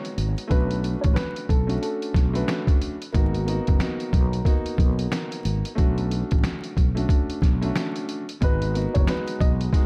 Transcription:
Already playing: grand piano G#3 B3 D#4 F#4, upright piano C#5
0.05 closed hi-hat
0.17 fretless electric bass G#1, closed hi-hat
0.38 closed hi-hat
0.47 fretless electric bass B1, grand piano A3 C#4 D4 F#4, upright piano B4, kick, closed hi-hat
0.71 closed hi-hat
0.84 closed hi-hat
1.01 fretless electric bass A1, upright piano C#5, kick, closed hi-hat
1.14 upright piano B4, snare, closed hi-hat
1.36 closed hi-hat
1.49 fretless electric bass B1, upright piano A4, kick, closed hi-hat
1.67 grand piano A3 C#4 D4 F#4, closed hi-hat
1.82 upright piano A4, closed hi-hat
2.02 closed hi-hat
2.14 fretless electric bass B1, kick, snare, closed hi-hat
2.33 grand piano A3 C#4 D4 F#4, upright piano B4, closed hi-hat
2.48 snare, closed hi-hat
2.67 kick, closed hi-hat
2.82 closed hi-hat
3.02 closed hi-hat
3.13 fretless electric bass G#1, grand piano A#3 B3 D#4 F#4, kick, closed hi-hat
3.34 closed hi-hat
3.46 grand piano A#3 B3 D#4 F#4, closed hi-hat
3.67 fretless electric bass F#1, kick, closed hi-hat
3.79 grand piano A#3 B3 D#4 F#4, snare, closed hi-hat
4.00 closed hi-hat
4.13 fretless electric bass B1, kick, closed hi-hat
4.33 closed hi-hat
4.45 grand piano A#3 B3 D#4 F#4, kick, closed hi-hat
4.66 closed hi-hat
4.78 fretless electric bass B1, kick, closed hi-hat
4.99 closed hi-hat
5.12 snare, closed hi-hat
5.32 closed hi-hat
5.45 fretless electric bass G#1, closed hi-hat
5.65 closed hi-hat
5.75 fretless electric bass B1, grand piano A3 C#4 D4 F#4, kick, closed hi-hat
5.98 closed hi-hat
6.11 closed hi-hat
6.31 fretless electric bass A1, kick, closed hi-hat
6.44 snare, closed hi-hat
6.64 closed hi-hat
6.77 fretless electric bass B1, kick, closed hi-hat
6.95 grand piano A3 C#4 D4 F#4, closed hi-hat
7.09 kick, closed hi-hat
7.30 closed hi-hat
7.42 fretless electric bass B1, kick, snare, closed hi-hat
7.61 grand piano A3 C#4 D4 F#4, closed hi-hat
7.76 snare, closed hi-hat
7.96 closed hi-hat
8.09 closed hi-hat
8.29 closed hi-hat
8.41 fretless electric bass G#1, grand piano G#3 B3 D#4 F#4, upright piano B4, kick, closed hi-hat
8.62 closed hi-hat
8.74 grand piano A#3 B3 D#4 F#4, closed hi-hat
8.94 fretless electric bass F#1, upright piano C#5, kick, closed hi-hat
9.07 grand piano G#3 B3 D#4 F#4, upright piano B4, snare, closed hi-hat
9.28 closed hi-hat
9.40 fretless electric bass B1, upright piano D#5, kick, closed hi-hat
9.61 closed hi-hat
9.73 grand piano G#3 B3 D#4 F#4, kick, closed hi-hat

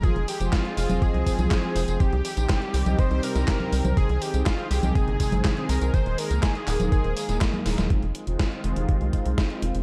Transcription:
0.03 analog synth pad F3 G#3 C4 G#4, analog polysynth F3 C4 F4 G#4 C5, analog synth lead G#4, kick, closed hi-hat, tambourine
0.16 analog synth bass F1, closed hi-hat
0.28 analog synth lead G4, open hi-hat, tambourine
0.40 analog synth bass F1, analog polysynth F3 C4 F4 G#4 C5, closed hi-hat, tambourine
0.53 analog synth lead F4, kick, snare, clap, closed hi-hat, tambourine
0.65 closed hi-hat
0.77 analog synth bass F1, analog synth lead F4, open hi-hat, tambourine
0.89 analog synth bass F1, analog polysynth F3 C4 F4 G#4 D#5, closed hi-hat, tambourine, high conga
1.02 analog synth lead G#4, kick, closed hi-hat, tambourine
1.14 analog synth bass C2, closed hi-hat
1.26 analog polysynth F3 C4 F4 G#4 C5, kick, open hi-hat, tambourine
1.39 analog synth bass C2, closed hi-hat, tambourine, high conga
1.51 kick, snare, clap, closed hi-hat, tambourine
1.63 analog polysynth F3 C4 F4 G#4 C5, closed hi-hat
1.76 analog synth bass F1, open hi-hat, tambourine
1.88 analog synth bass F1, closed hi-hat, tambourine
2.00 analog polysynth C3 C4 D#4 G4 C5, analog synth pad D#3 G3 C4 G4, analog synth lead G4, kick, closed hi-hat, tambourine
2.12 analog synth bass C2, closed hi-hat
2.25 open hi-hat, tambourine
2.37 analog synth bass A#1, analog polysynth C3 C4 D#4 G4 C5, closed hi-hat, tambourine
2.49 kick, snare, clap, closed hi-hat
2.62 closed hi-hat
2.74 analog synth bass C2, open hi-hat, tambourine
2.86 analog synth bass C2, analog polysynth C3 C4 D#4 G4 D#5, closed hi-hat, tambourine, high conga
2.99 analog synth lead C5, kick, closed hi-hat, tambourine
3.11 analog synth bass C2, closed hi-hat
3.23 analog polysynth C3 C4 D#4 G4 C5, analog synth lead A#4, open hi-hat, tambourine
3.35 analog synth bass C2, snare, closed hi-hat, tambourine
3.48 kick, snare, clap, closed hi-hat
3.60 analog polysynth C3 C4 D#4 G4 C5, closed hi-hat, high conga
3.72 analog synth bass C2, open hi-hat, tambourine
3.85 analog synth bass C2, closed hi-hat, tambourine, high conga
3.97 analog polysynth C3 C4 D#4 G#4 C5, analog synth pad G#3 G#4, analog synth lead G#4, kick, closed hi-hat, tambourine
4.09 analog synth bass C2, closed hi-hat
4.21 analog synth lead G4, open hi-hat, tambourine
4.34 analog synth bass C2, analog polysynth C3 C4 D#4 G#4 C5, closed hi-hat, tambourine
4.46 analog synth lead F4, kick, snare, clap, closed hi-hat, tambourine
4.59 closed hi-hat
4.71 analog synth bass C2, analog synth lead G4, open hi-hat, tambourine
4.83 analog synth bass C2, analog polysynth C3 C4 D#4 G#4 D#5, closed hi-hat, tambourine, high conga
4.95 analog synth lead G#4, kick, closed hi-hat, tambourine
5.08 analog synth bass G1, closed hi-hat
5.20 analog polysynth C3 C4 D#4 G#4 C5, kick, open hi-hat, tambourine
5.32 analog synth bass G1, closed hi-hat, tambourine, high conga
5.45 kick, snare, clap, closed hi-hat, tambourine
5.57 analog polysynth C3 C4 D#4 G#4 C5, closed hi-hat
5.69 analog synth bass C2, analog synth lead A#4, open hi-hat, tambourine
5.81 analog synth bass C2, closed hi-hat, tambourine
5.94 analog polysynth D#3 A#3 D#4 G#4 A#4, analog synth pad A#3, analog synth lead C5, kick, closed hi-hat, tambourine
6.06 analog synth bass D#1, closed hi-hat
6.18 analog synth lead A#4, open hi-hat, tambourine
6.31 analog synth bass C#2, analog polysynth D#3 A#3 D#4 G#4 A#4, closed hi-hat, tambourine
6.43 analog synth lead G#4, kick, snare, clap, closed hi-hat, tambourine
6.55 closed hi-hat
6.68 analog synth bass D#1, clap, open hi-hat, tambourine
6.80 analog synth bass D#1, analog polysynth D#3 A#3 D#4 G#4 C5, closed hi-hat, tambourine, high conga
6.92 analog synth lead G#4, kick, closed hi-hat, tambourine
7.04 analog synth bass D#1, closed hi-hat
7.16 analog polysynth D#3 A#3 D#4 G#4 A#4, open hi-hat, tambourine
7.29 analog synth bass D#1, snare, closed hi-hat, tambourine
7.41 kick, snare, clap, closed hi-hat, tambourine
7.53 analog polysynth D#3 A#3 D#4 G#4 A#4, closed hi-hat, high conga
7.66 analog synth bass D#1, snare, open hi-hat, tambourine
7.78 analog synth bass D#1, snare, closed hi-hat, tambourine, high conga
7.90 analog synth pad D#3 G#3 C4 F4, analog polysynth G#3 C4 D#4 F4, kick, closed hi-hat
8.03 analog synth bass F1, closed hi-hat
8.15 closed hi-hat
8.27 analog synth bass F1, analog polysynth G#3 C4 D#4 F4, closed hi-hat
8.39 kick, snare, closed hi-hat
8.52 closed hi-hat
8.64 analog synth bass F1, closed hi-hat
8.76 analog synth bass F1, analog polysynth G#3 C4 D#4 G4, closed hi-hat
8.89 kick, closed hi-hat
9.01 analog synth bass C2, closed hi-hat
9.13 analog polysynth G#3 C4 D#4 F4, kick, closed hi-hat
9.26 analog synth bass C2, closed hi-hat
9.38 kick, snare, closed hi-hat
9.50 analog polysynth G#3 C4 D#4 F4, closed hi-hat
9.62 analog synth bass F1, closed hi-hat
9.75 analog synth bass F1, closed hi-hat

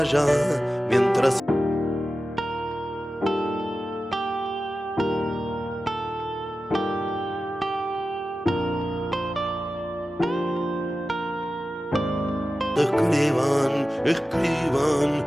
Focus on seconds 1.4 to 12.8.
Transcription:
Already playing: upright piano C4 D#4 F4 A4
1.48 upright piano D#2 A#2 G3 A#3 D#4 F4 G4
2.38 clean electric guitar A#4
3.21 upright piano G3 A#3 D#4 F4 G4
3.26 clean electric guitar A4
4.13 clean electric guitar G4
4.97 upright piano D#2 A#2 G3 A#3 D#4 F4 G4, clean electric guitar A#4
5.87 clean electric guitar A4
6.70 upright piano G3 A#3 D#4 F4 A4
6.75 clean electric guitar G4
7.62 clean electric guitar G4
8.46 upright piano A#1 F2 F3 A#3 D4 F4 A#4, clean electric guitar A#4
9.13 clean electric guitar C5
9.36 clean electric guitar D5
10.19 upright piano F3 A#3 D4 F4 G4, clean electric guitar C5
11.10 clean electric guitar A#4
11.92 upright piano G#1 D#2 G#3 C4 D#4 G#4 C5, clean electric guitar D5
12.61 clean electric guitar C5

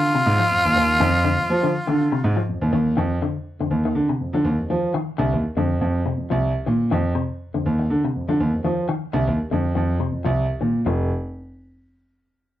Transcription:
Already playing: tenor saxophone F4
0.15 clean electric guitar C3
0.26 grand piano G#2
0.39 clean electric guitar F3
0.51 grand piano F2
0.65 grand piano D#2
0.76 grand piano D#2, clean electric guitar D#3
1.00 grand piano F2, clean electric guitar D#3
1.25 clean electric guitar D3
1.39 grand piano F2
1.50 grand piano F3
1.63 clean electric guitar D3
1.87 grand piano D3, clean electric guitar D#3
2.12 clean electric guitar C3
2.24 grand piano G#2
2.36 clean electric guitar F3
2.49 grand piano F2
2.62 grand piano D#2
2.73 grand piano D#2, clean electric guitar D#3
2.97 grand piano F2, clean electric guitar D#3
3.22 clean electric guitar D3
3.60 grand piano F2, clean electric guitar D3
3.71 grand piano D#2
3.85 clean electric guitar D#3
3.95 grand piano D3
4.09 clean electric guitar C3
4.21 grand piano F2
4.33 grand piano D3, clean electric guitar F3
4.45 grand piano D#2
4.58 grand piano F2
4.70 clean electric guitar D#3, grand piano F3
4.94 clean electric guitar D#3
5.18 grand piano C2, clean electric guitar D3
5.33 grand piano D#2
5.57 grand piano F2, clean electric guitar D3
5.81 grand piano F2, muted clean electric guitar stroke
6.06 clean electric guitar C3
6.17 grand piano F2
6.30 grand piano C2, clean electric guitar F3
6.66 grand piano A#2, clean electric guitar D#3
6.91 grand piano F2, clean electric guitar D#3
7.15 clean electric guitar C3
7.54 grand piano F2, clean electric guitar D3
7.66 grand piano D#2
7.79 muted clean electric guitar stroke
7.90 grand piano D3
8.04 clean electric guitar C3
8.15 grand piano F2
8.28 grand piano D3, clean electric guitar F3
8.40 grand piano D#2
8.54 grand piano F2
8.64 clean electric guitar D#3, grand piano F3
8.89 clean electric guitar D#3
9.13 grand piano C2, clean electric guitar D3
9.27 grand piano D#2
9.51 grand piano F2, clean electric guitar D3
9.75 grand piano F2, clean electric guitar D#3
10.00 clean electric guitar C3
10.12 grand piano F2
10.25 grand piano C2, clean electric guitar F3
10.61 grand piano A#2, clean electric guitar D#3
10.86 grand piano F1, clean electric guitar F3

